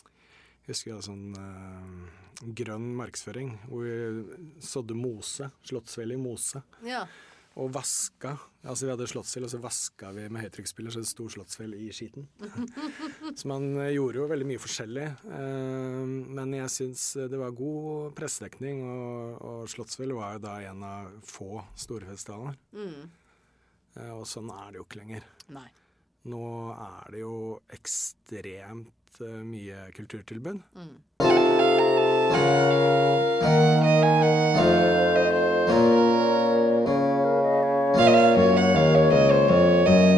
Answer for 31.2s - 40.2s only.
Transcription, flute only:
\new Staff \with { instrumentName = "Flute" } { \time 6/8 \key bes \minor \tempo 4. = 53 a'4. bes'4.~ | bes'4 r8 c''4. | des''4. des''8 bes'16 ees''16 des''8 | des''2. | }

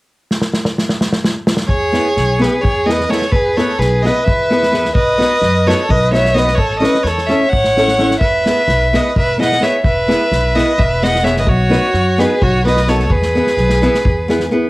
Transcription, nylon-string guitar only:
\new Staff \with { instrumentName = "Nylon-string guitar" } { \time 7/8 \key e \major \tempo 4 = 129 r2. r8 | r8 <b e' gis' b'>8 r8 <b e' gis' b'>8 r8 <b e' gis' b'>8 <b e' gis' b'>8 | r8 <b e' gis' b'>8 r8 <b e' gis' b'>8 r8 <b e' gis' b'>8 <b e' gis' b'>8 | r8 <b dis' fis' b'>8 r8 <b dis' fis' b'>8 r8 <b dis' fis' b'>8 <b dis' fis' b'>8 |
r8 <cis' e' a' cis''>8 r8 <cis' e' a' cis''>8 r8 <cis' e' a' cis''>8 <cis' e' a' cis''>8 | r8 <b e' gis' b'>8 r8 <b e' gis' b'>8 r8 <b e' gis' b'>8 <b e' gis' b'>8 | r8 <b e' gis' b'>8 r8 <b e' gis' b'>8 r8 <b e' gis' b'>8 <b e' gis' b'>8 | r8 <b dis' fis' b'>8 r8 <b dis' fis' b'>8 r8 <b dis' fis' b'>8 <b dis' fis' b'>8 |
r8 <b e' gis' b'>8 r8 <b e' gis' b'>8 r8 <b e' gis' b'>8 <b e' gis' b'>8 | }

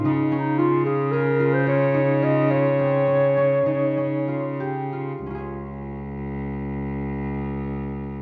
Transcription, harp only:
\new Staff \with { instrumentName = "Harp" } { \time 9/8 \key des \lydian \tempo 4. = 66 ees'8 des'8 f'8 f'8 aes'8 f'8 f'8 ees'8 f'8 | f'8 c'8 des'8 des'8 ees'8 des'8 f'8 g'8 f'8 | <des' f' aes' des''>1~ <des' f' aes' des''>8 | }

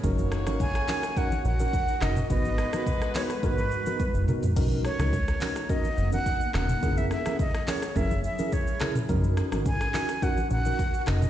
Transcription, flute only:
\new Staff \with { instrumentName = "Flute" } { \time 4/4 \key b \major \tempo 4 = 106 r4 gis''4 fis''8 fis''4 dis''8 | dis''4. cis''8 b'4. r8 | r8 cis''4. dis''8. fis''8. fis''8~ | fis''16 e''16 e''8 dis''8 cis''8 e''8 e''8 cis''8. r16 |
r4 gis''4 fis''8 fis''8.~ fis''32 fis''32 dis''8 | }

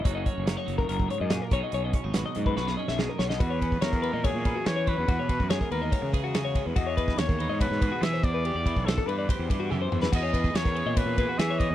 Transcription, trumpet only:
\new Staff \with { instrumentName = "Trumpet" } { \time 4/4 \key fis \mixolydian \tempo 4 = 143 r1 | r1 | b'4 ais'4 gis'4 cis''8 b'8~ | b'4 gis'8 ais'4 r4. |
dis''4 cis''4 b'4 e''8 d''8~ | d''4 a'8 b'4 r4. | dis''4 cis''4 b'4 e''8 dis''8 | }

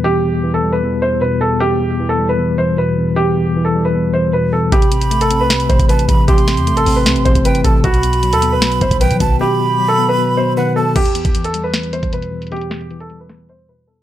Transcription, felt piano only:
\new Staff \with { instrumentName = "Felt piano" } { \time 4/4 \key e \minor \tempo 4 = 154 g'4~ g'16 a'8 b'8. c''8 b'8 a'8 | g'4~ g'16 a'8 b'8. c''8 b'4 | g'4~ g'16 a'8 b'8. c''8 b'8 a'8 | g'4~ g'16 a'8 b'8. c''8 b'4 |
g'4~ g'16 a'8 b'8. c''8 b'8 a'8 | fis'4~ fis'16 a'8 b'8. c''8 b'4 | g'4~ g'16 a'8 b'8. c''8 b'8 a'8 | g'4~ g'16 a'8 b'8. c''8 b'4 |
g'4~ g'16 a'8 b'8. c''8 b'8 a'8 | }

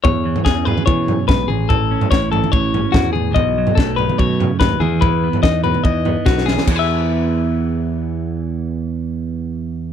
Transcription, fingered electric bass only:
\new Staff \with { instrumentName = "Fingered electric bass" } { \clef bass \time 4/4 \key e \major \tempo 4 = 145 e,4 e,4 e4 b,,8 a,,8~ | a,,4 a,,4 a,,4 e,4 | b,,4 b,,4 b,4 dis,8 e,8~ | e,4 e,4 e,4 b,,4 |
e,1~ | e,1 | }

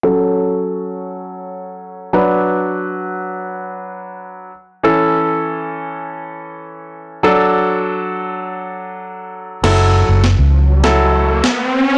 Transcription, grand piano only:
\new Staff \with { instrumentName = "Grand piano" } { \time 4/4 \key fis \minor \tempo 4 = 100 <fis cis' a'>2.~ <fis cis' a'>8 <fis d' b'>8~ | <fis d' b'>2.~ <fis d' b'>8 r8 | <e cis' a'>1 | <fis d' a'>1 |
<fis e' a'>4 r4 <fis e' a'>4 r4 | }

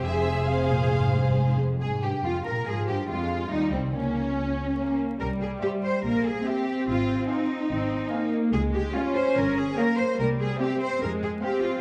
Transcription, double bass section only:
\new Staff \with { instrumentName = "Double bass section" } { \clef bass \time 4/4 \key f \minor \tempo 4 = 143 f,,2.~ f,,8 r8 | aes,8 g,8 f,8 bes,8 aes,8 g,8 f,4 | ees,8 c,8 des,2~ des,8 r8 | c,4 r4 bes,,4 r4 |
aes,,4 r4 aes,,4 r4 | des,4 r4 g,,4 r4 | c,4 r4 f,4 r4 | }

